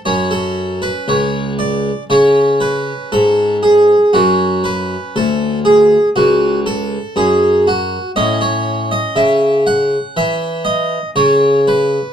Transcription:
<<
  \new Staff \with { instrumentName = "Harpsichord" } { \time 4/4 \key fis \minor \tempo 4 = 59 << { cis''16 a'8 b'16 cis''8 d''8 cis''8 b'8 a'8 gis'8 | fis'8 b'8 a'8 gis'8 fis'8 a'8 gis'8 fis'8 | \key a \lydian dis''16 cis''8 dis''16 e''8 fis''8 e''8 dis''8 cis''8 b'8 | } \\ { cis'2 cis'2 | cis'1 | cis'1 | } >> }
  \new Staff \with { instrumentName = "Harpsichord" } { \clef bass \time 4/4 \key fis \minor fis,4 cis,4 cis4 gis,4 | fis,4 d,4 cis,4 fis,4 | \key a \lydian a,4 cis4 e4 cis4 | }
>>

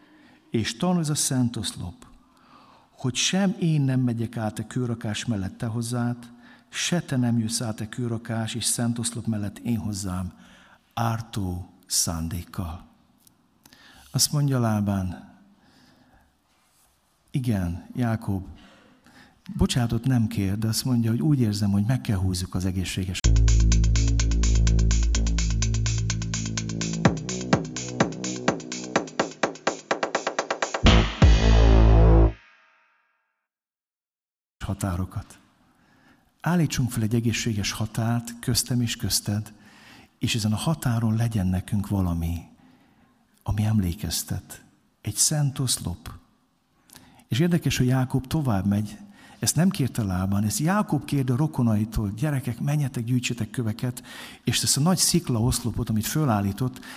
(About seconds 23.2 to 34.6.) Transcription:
<<
  \new Staff \with { instrumentName = "Detuned saw bass" } { \clef bass \time 4/4 \key e \mixolydian \tempo 4 = 126 a,,1 | a,,1 | b,,1 | e,,1 |
a,,16 r8 a,,2~ a,,16 r4 | r1 | }
  \new DrumStaff \with { instrumentName = "Drums" } \drummode { \time 4/4 hh16 hh16 hho16 hh16 hh16 hh16 hho16 hh16 hh16 hh16 hho16 hh16 hh16 hh16 hho16 hh16 | hh16 hh16 hho16 hh16 hh16 hh16 hho16 hh16 hh16 hh16 hho16 hh16 hh16 hh16 hho16 hh16 | <hh bd>16 hh16 hho16 hh16 <hh bd>16 hh16 hho16 hh16 <hh bd>16 hh16 hho16 hh16 <hh bd>16 hh16 hho16 hh16 | <hh bd>16 hh16 <hho bd>16 hh16 <hh bd>16 hh16 <hho bd>16 hh16 <hh bd>16 <hh bd>16 <hho bd>16 <hh bd>16 <hh bd>16 <hh bd>16 <hho bd>16 <hh bd>16 |
<bd sn>8. <cymc bd>16 r4 r4 r4 | r4 r4 r4 r4 | }
>>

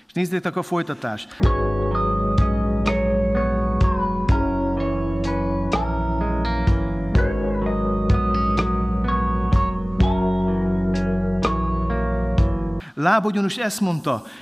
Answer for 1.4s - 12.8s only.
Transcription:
<<
  \new Staff \with { instrumentName = "Clean electric guitar" } { \time 6/8 \key gis \minor \tempo 4. = 42 cis''8 dis''8 dis''8 cis''8 cis''8 b'8 | ais'8 cis''8 b'8 ais'4 r8 | cis''8 dis''8 dis''4 cis''8 cis''8 | ais'4. cis''4 r8 | }
  \new Staff \with { instrumentName = "Tine electric piano" } { \time 6/8 \key gis \minor <gis fis' gis' b' cis''>2. | <fis cis' e' gis' cis''>2. | <gis fis' ais' b' cis''>2. | <fis fis' ais' e''>2. | }
  \new Staff \with { instrumentName = "Clean electric guitar" } { \clef bass \time 6/8 \key gis \minor <gis, cis'>8 fis8 cis'8 fis8 b8 fis8 | <fis, cis'>8 e8 cis'8 e8 gis16 ais16 e8 | <gis, cis'>8 fis8 b16 cis'16 fis8 b8 fis8 | <fis, cis'>8 e8 cis'8 e8 ais8 e8 | }
  \new Staff \with { instrumentName = "Analog synth bass" } { \clef bass \time 6/8 \key gis \minor gis,,4 ais,,4. eis,,8 | fis,,4. ais,,4 g,,8 | gis,,4 ais,,4. eis,,8 | fis,,4. ais,,4 g,,8 | }
  \new DrumStaff \with { instrumentName = "Drums" } \drummode { \time 6/8 <hh bd>4 <hh bd>8 <hh ss>4 <hh bd>8 | <hh bd>4 hh8 <hh ss>4 <hh bd>8 | <hh bd>4 <hh bd>8 <hh ss>4 <hh bd>8 | <hh bd>4 hh8 <hh ss>4 <hh bd>8 | }
>>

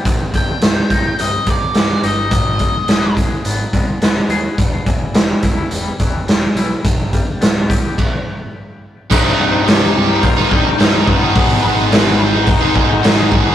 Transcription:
<<
  \new Staff \with { instrumentName = "Lead electric guitar" } { \time 4/4 \key c \minor \tempo 4 = 106 r8 g''4. ees''8 d''4 ees''8~ | ees''4. r2 r8 | r1 | r1 |
<ees' ees''>4 <g' g''>4 <f' f''>8 <ees' ees''>4 <b b'>8~ | <b b'>8 <ces' ces''>4 <ees' ees''>2 r8 | }
  \new Staff \with { instrumentName = "Distorted electric guitar" } { \clef bass \time 4/4 \key c \minor r1 | r1 | r1 | r1 |
<c, g, c g ees'>8 <g, c g ees'>8 <c, g, c g ees'>16 <c g ees'>8 <c g ees'>8 <c g ees'>16 <g, c g ees'>16 <c g ees'>16 <c, g, c g ees'>16 <c g ees'>16 <g, c g ees'>8 | <aes, ees aes ces' ees' aes'>8 <aes ces' ees' aes'>8 <aes, ees aes ces' ees' aes'>16 <aes ces' ees' aes'>8 <aes ces' ees' aes'>8 <aes ces' ees' aes'>16 <aes ces' ees' aes'>16 <aes ces' ees' aes'>16 <aes, ees aes ces' ees' aes'>16 <aes ces' ees' aes'>16 <aes ces' ees' aes'>8 | }
  \new Staff \with { instrumentName = "Distorted electric guitar" } { \clef bass \time 4/4 \key c \minor r1 | r1 | r1 | r1 |
<c, g, c g ees'>4 <c, g, c g ees'>8 <g, c g ees'>8. <c g ees'>16 <g, c g ees'>8 <c, g, c g ees'>8 <g, c g ees'>16 <c g ees'>16 | <aes, ees aes ces' ees' aes'>4 <aes, ees aes ces' ees' aes'>8 <aes ces' ees' aes'>8. <aes ces' ees' aes'>16 <aes ces' ees' aes'>8 <aes, ees aes ces' ees' aes'>8 <aes ces' ees' aes'>16 <aes ces' ees' aes'>16 | }
  \new Staff \with { instrumentName = "Clean electric guitar" } { \clef bass \time 4/4 \key c \minor c,8 g,8 c8 ees'8 c8 g,8 c8 ees'8 | aes,8 aes8 ces'8 aes'8 ces'8 aes8 ces'8 aes'8 | e,8 e8 g8 e'8 g8 e8 g8 e'8 | g,8 g8 b8 g'8 r2 |
r1 | r1 | }
  \new Staff \with { instrumentName = "Picked electric bass" } { \clef bass \time 4/4 \key c \minor c,,8 c,,8 c,,8 c,,8 c,,8 c,,8 c,,8 g,,8 | aes,,4 ees,,4 aes,,8 c,8 ees,,8 ees,8 | e,,8 e,,8 e,,8 e,,8 e,,8 e,,8 e,,8 b,,8 | g,,4 d,,4 r2 |
c,,8 c,,8 c,,8 c,,8 c,,8 ees,,8 c,,8 g,,8 | aes,,8 aes,,8 aes,,8 aes,,8 f,,8 aes,,8 aes,,8 aes,,8 | }
  \new DrumStaff \with { instrumentName = "Drums" } \drummode { \time 4/4 <hh bd>8 <hh bd>8 <hh sn>8 <hh bd>8 hh8 <hh bd>8 <hh sn>8 hh8 | <hh bd>8 <hh bd>8 <hh sn>8 <hh bd>8 hh8 <hh bd>8 <hh sn>8 hh8 | <hh bd>8 <hh bd>8 <hh sn>8 <hh bd>8 hh8 <hh bd>8 <hh sn>8 hh8 | <hh bd>8 <hh bd>8 <hh sn>8 <hh bd>8 <cymc bd>4 r4 |
<cymc bd>4 <hho sn>4 <hho bd>8 bd8 <hho sn>8 bd8 | <hho bd>4 <hho sn>4 <hho bd>8 bd8 <hho sn>8 bd8 | }
>>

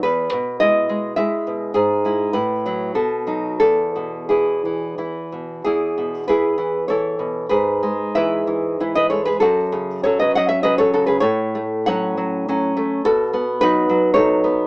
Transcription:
\new Staff \with { instrumentName = "Nylon-string guitar" } { \time 3/4 \key e \major \tempo 4 = 99 << { b'4 dis''4 e''4 | gis'4 b'4 a'4 | a'4 gis'4. r8 | <e' gis'>4 <gis' b'>4 <a' cis''>4 |
<gis' b'>4 <b' e''>4~ <b' e''>16 <b' dis''>16 <a' cis''>16 <gis' b'>16 | <fis' a'>4 <a' cis''>16 <b' dis''>16 <dis'' fis''>16 <cis'' e''>16 <b' dis''>16 <a' cis''>16 <fis' a'>16 <gis' b'>16 | <a' cis''>4 <cis'' fis''>4. r8 | <fis' a'>4 <fis' b'>4 <a' cis''>4 | } \\ { e,8 b,8 <gis e'>8 gis8 <gis e'>8 b,8 | gis,8 <gis e'>8 a,8 <fis e'>8 b,8 <fis dis'>8 | e,8 b,8 <e e'>8 e8 <e e'>8 b,8 | e,8 b,8 <e e'>8 e8 <e e'>8 b,8 |
gis,8 gis8 <e e'>8 e8 <e e'>8 gis8 | fis,8 cis8 <fis cis'>8 fis8 <fis cis'>8 cis8 | a,8 a8 <fis cis'>8 fis8 <fis cis'>8 a8 | b,8 b8 <fis dis'>8 fis8 <fis dis'>8 b8 | } >> }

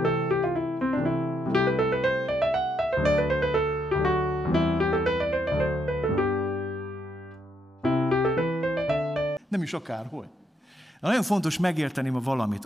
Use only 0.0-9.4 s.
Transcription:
<<
  \new Staff \with { instrumentName = "Grand piano" } { \time 3/4 \key a \minor \tempo 4 = 117 a'8 g'16 f'16 e'8 c'16 d'16 e'4 | \key g \major g'16 b'16 a'16 b'16 c''8 d''16 e''16 fis''8 e''16 c''16 | d''16 b'16 c''16 b'16 a'8. g'16 fis'4 | e'8 g'16 a'16 b'16 d''16 c''16 d''16 c''8 b'16 a'16 |
g'2 r4 | \key c \major e'8 g'16 a'16 b'8 c''16 d''16 e''8 d''8 | }
  \new Staff \with { instrumentName = "Grand piano" } { \clef bass \time 3/4 \key a \minor << { <c e a c'>2 <c e a c'>4 | \key g \major <c g a e'>2. | <d, fis a d'>2 <d, fis a d'>4 | <e, e g c'>2 <d, fis a d'>4 |
<g, g b d'>2. | \key c \major c'2. | } \\ { r2. | r2. | r2. | r2. |
r2. | c4 e4 d4 | } >> }
>>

